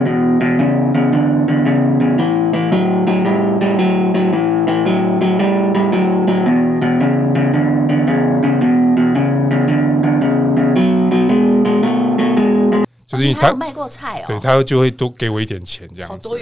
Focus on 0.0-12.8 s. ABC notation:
X:1
M:4/4
L:1/8
Q:"Swing" 1/4=112
K:A
V:1 name="Clean electric guitar" clef=bass
[E,,B,,] [E,,B,,] [E,,C,] [E,,C,] [E,,D,] [E,,D,] [E,,C,] [E,,C,] | [A,,E,] [A,,E,] [A,,F,] [A,,F,] [A,,=G,] [A,,G,] [A,,F,] [A,,F,] | [A,,E,] [A,,E,] [A,,F,] [A,,F,] [A,,=G,] [A,,G,] [A,,F,] [A,,F,] | [E,,B,,] [E,,B,,] [E,,C,] [E,,C,] [E,,D,] [E,,D,] [E,,C,] [E,,C,] |
[E,,B,,] [E,,B,,] [E,,C,] [E,,C,] [E,,D,] [E,,D,] [E,,C,] [E,,C,] | [B,,F,] [B,,F,] [B,,G,] [B,,G,] [B,,A,] [B,,A,] [B,,G,] [B,,G,] |]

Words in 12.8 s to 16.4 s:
就是他、哦、卖过菜哦，对他就会多给我一点钱这样子。